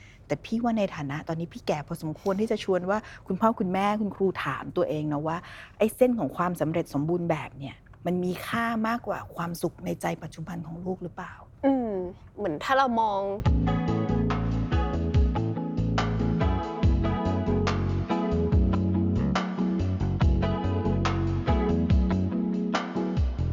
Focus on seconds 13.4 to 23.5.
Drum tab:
HH |xxxxxxxxxx-xxxxx|xxxxxxxxxx-xxxxx|xxxxxxxxxx-xxxxx|
CP |----x-------x---|----x-------x---|----x-------x---|
BD |o-----o-o-----o-|o-------o-------|o-----o-o-----o-|